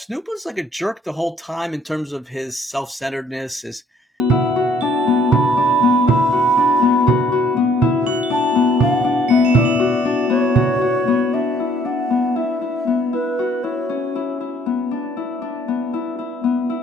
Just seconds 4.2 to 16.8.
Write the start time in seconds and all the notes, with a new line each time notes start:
Already playing: B3 D4 E4 F#4
4.30 E4 F#5, frame drum
4.56 F#4
4.81 D4 A5 A7
5.07 B3, frame drum
5.32 D4 B5, frame drum
5.57 D4
5.83 B3
6.07 E4 B5, frame drum
6.33 F#4
6.57 D4
6.82 B3, frame drum
7.07 F#4, frame drum
7.32 F#4
7.57 B3
7.82 E4, frame drum
8.06 F#4 F#7
8.23 A7
8.30 D4 A5
8.55 B3, frame drum
8.80 D4 F#5, frame drum
9.04 D4
9.28 B3 E5 C#7
9.45 E7
9.54 E4 D5, frame drum
9.65 F#7
9.80 F#4
10.05 D4
10.30 B3 C#5
10.55 F#4, frame drum
10.81 F#4
11.08 B3
11.33 D4 E5
11.60 E4
11.85 D4 F#5
12.10 B3
12.36 E4 E5
12.61 E4
12.87 B3
13.13 E4 B4
13.39 F#4
13.64 E4 C#5
13.89 C#4
14.15 E4
14.41 E4
14.66 B3
14.91 D4
15.17 E4
15.42 D4
15.68 B3
15.93 E4
16.19 E4
16.44 B3
16.70 E4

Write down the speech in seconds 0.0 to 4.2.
Snoop was like a jerk the whole time in terms of his self centeredness, his